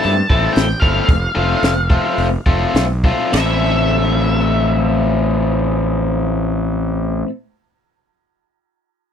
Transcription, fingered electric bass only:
0.05 G2
0.30 A1
0.56 A1
0.82 G1
1.09 F1
1.36 F1
1.63 F1
2.18 F1
2.47 F1
2.74 B1
3.34 A1

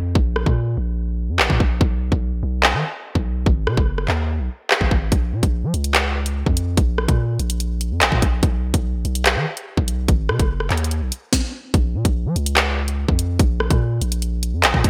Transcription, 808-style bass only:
Already playing: F2
0.15 A#1
0.46 A#2
0.77 A#1
1.29 F2
1.39 A#1
1.50 A#2
1.60 A#1
1.81 B1
2.12 B1
2.33 A#1
2.43 B1
2.74 D#3
3.15 B1
3.46 G#1
3.67 B2
3.77 F#1
4.08 D#2
4.39 B1
4.81 G#1
4.91 G#1
5.12 A#1
5.33 A#2
5.43 A#1
5.64 F3
5.74 C#2
6.46 F2
6.77 A#1
7.08 A#2
7.39 A#1
7.91 F2
8.02 A#1
8.12 A#2
8.22 A#1
8.43 B1
8.74 B1
8.95 A#1
9.05 B1
9.36 D#3
9.77 B1
10.08 G#1
10.29 B2
10.39 F#1
10.70 D#2
11.02 B1
11.74 A#1
11.95 A#2
12.05 A#1
12.26 F3
12.36 C#2
13.08 F2
13.39 A#1
13.70 A#2
14.02 A#1
14.53 F2
14.64 A#1
14.74 A#2
14.84 A#1

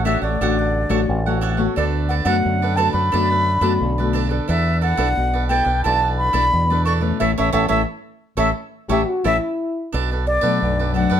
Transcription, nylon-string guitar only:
Already playing: A2
0.05 A3 C#4 F#4
0.41 D3 A3 F#4
0.90 A3 C#4 F#4
1.09 A2
1.27 A3 C#4 F#4
1.58 A3 B3 F#4
1.77 D3
2.26 A3 B3 F#4
2.45 D3
2.78 A3 B3 F#4
3.13 D3 A3 B3 F#4
3.62 A3 B3 F#4
3.82 D3
4.00 A3 B3 F#4
4.30 B3 D4 A4
4.50 E3
4.98 B3 D4 A4
5.17 B2
5.50 B3 D4 A4
5.85 E3 B3 D4 A4
6.34 B3 D4 A4
6.53 B2
6.71 B3 D4 A4
7.01 E3 A3 C#4
7.20 E3 A3 C#4
7.38 E3 A3 C#4
7.53 E3 A3 C#4
7.69 E3 A3 C#4
8.37 E3 A3 C#4
8.89 E3 A3 C#4
9.24 E3 A3 C#4
9.93 B2
10.42 F#3 A3 D4
10.62 F#2
10.95 F#3 A3 D4

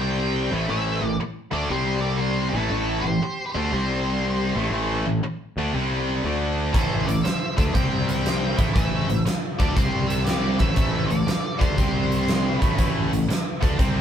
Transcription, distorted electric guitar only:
Already playing: C3 G3 C4
0.51 A2 E3 A3
0.69 A2 E3 A3
1.02 A2 E3
1.21 muted distorted electric guitar stroke
1.51 D3 A3 D4
1.71 C3 G3 C4
2.55 A2 E3 A3
2.71 A2 E3 A3
3.06 A2 E3
3.23 muted distorted electric guitar stroke
3.55 D3 A3 D4
3.72 C3 G3 C4
4.56 A2 E3 A3
4.73 A2 E3 A3
5.06 A2 E3
5.23 muted distorted electric guitar stroke
5.58 D3 A3 D4
5.74 C3 G3 C4
6.25 D3 A3 D4
6.74 A2 E3 A3
7.07 A2 E3
7.24 muted distorted electric guitar stroke
7.57 D3 A3 D4
7.73 C3 G3 C4
8.57 A2 E3 A3
8.75 A2 E3 A3
9.09 A2 E3
9.26 muted distorted electric guitar stroke
9.59 D3 A3 D4
9.76 C3 G3 C4
10.59 A2 E3 A3
10.77 A2 E3 A3
11.11 A2 E3
11.28 muted distorted electric guitar stroke
11.59 D3 A3 D4
11.77 C3 G3 C4
12.60 A2 E3 A3
12.77 A2 E3 A3
13.11 A2 E3
13.29 muted distorted electric guitar stroke
13.61 D3 A3 D4
13.78 C3 G3 C4

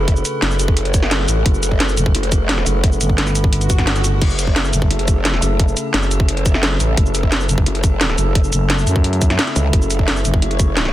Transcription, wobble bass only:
Already playing: F#1
0.42 F#1
1.28 A1
1.46 F#1
2.15 F#1
2.66 F#1
4.22 F#1
4.91 F#1
5.42 F#1
5.94 F#1
6.80 A1
6.97 F#1
7.66 F#1
8.18 F#1
9.56 C#2
9.73 F#1
10.42 F#1

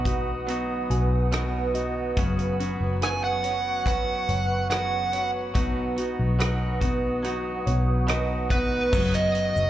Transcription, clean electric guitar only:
0.05 B3 D#4 F#4
0.47 F#3 B3 D#4 F#4
1.32 B2 F#3 B3 D#4 F#4
1.74 B3 D#4 F#4
2.17 F#2 C#3 F#3 B3 C#4 F#4
2.60 F#3 B3 C#4 F#4
3.02 F#2 C#3 F#3 B3 C#4 F#4
3.43 F#3 B3 C#4 F#4
3.86 F#3 B3 C#4 F#4
4.70 F#2 C#3 F#3 B3 C#4 F#4
5.12 F#3 B3 C#4 F#4
5.54 B2 F#3 B3 D#4 F#4
5.96 B3 D#4 F#4
6.39 B2 F#3 B3 D#4 F#4
6.81 B3 D#4 F#4
7.23 F#3 B3 D#4 F#4
8.07 B2 F#3 B3 D#4 F#4
8.49 B3 D#4 F#4
8.92 F#2 C#3 F#3 B3 C#4 F#4

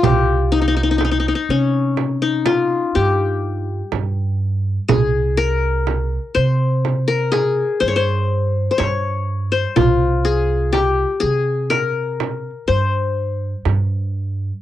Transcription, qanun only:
Already playing: F4
0.04 G4
0.52 D#4
0.62 D#4
0.68 D#4
0.77 D#4
0.83 D#4
0.91 D#4
0.98 D#4
1.05 D#4
1.12 D#4
1.20 D#4
1.28 D#4
1.35 D#4
1.50 C#4
2.22 D#4
2.46 F4
2.95 G4
4.88 G#4
5.37 A#4
6.35 C5
7.08 A#4
7.32 G#4
7.80 C5
7.88 C#5
7.96 C5
8.71 C5
8.78 C#5
9.52 C5
9.76 F4
10.25 G#4
10.73 G4
11.20 G#4
11.70 A#4
12.68 C5

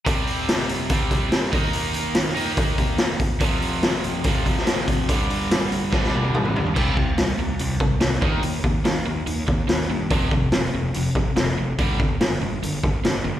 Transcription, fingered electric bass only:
6.76 C2
6.97 C2
7.18 C2
7.38 C2
7.60 C2
7.80 C2
8.00 C2
8.22 D#2
8.43 D#2
8.63 D#2
8.85 D#2
9.06 D#2
9.27 D#2
9.48 D#2
9.68 D#2
9.89 G2
10.10 F1
10.31 F1
10.52 F1
10.73 F1
10.93 F1
11.15 F1
11.35 F1
11.57 F1
11.79 G1
11.99 G1
12.21 G1
12.41 G1
12.63 G1
12.83 G1
13.04 G1
13.24 G1

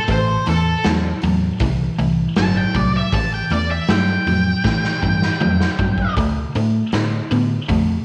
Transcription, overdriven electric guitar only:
0.09 A2 E3
0.47 A2 E3
0.84 A2 F#3
1.24 A2 F#3
1.61 A2 E3
1.99 A2 E3
2.37 A2 F#3
2.75 A2 F#3
3.14 A2 E3
3.52 A2 E3
3.90 A2 F#3
4.27 A2 F#3
4.65 A2 E3
5.02 A2 E3
5.41 A2 F#3
5.79 A2 F#3
6.17 D3 A3
6.56 D3 A3
6.93 D3 B3
7.31 D3 B3
7.68 D3 A3

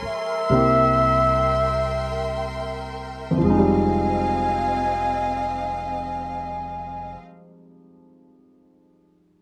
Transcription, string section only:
Already playing: A#4 C#5 G#5 C6
0.50 E5 G5
3.43 C4 D#5 F5

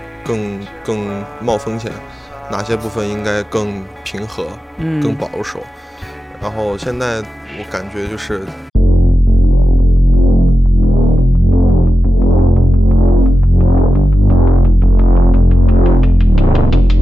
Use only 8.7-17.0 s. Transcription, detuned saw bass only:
8.75 F1
9.27 F1
9.79 F1
10.76 E1
11.03 D#1
11.18 F1
11.52 F1
12.04 F1
12.56 F1
13.95 G1
14.30 F1
14.82 F1
15.34 F1
16.73 F1

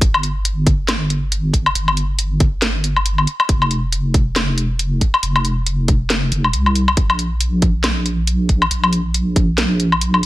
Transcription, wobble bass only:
0.01 G1
1.54 G1
1.75 G1
3.49 F1
4.36 F1
5.23 F1
6.32 F1
6.54 C2
6.97 A#1
8.49 A#1
8.71 A#1

